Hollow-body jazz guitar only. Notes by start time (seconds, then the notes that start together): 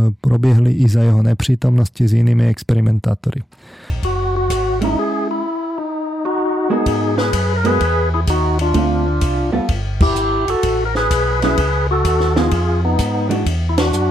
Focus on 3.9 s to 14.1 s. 4.81 G#3 C#4 E4
6.70 G#3 B3 F#4 A#4
7.64 G#3 B3 F#4 A#4
8.74 D3 A3 C4 F4
9.52 G3 B3 F4 A4
11.43 F#3 C#4 E4
12.36 F3 B3 D#4 G#4
13.29 E3 G#3 D4 F#4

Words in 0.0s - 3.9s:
proběhly i za jeho nepřítomnosti s jinými experimentátory.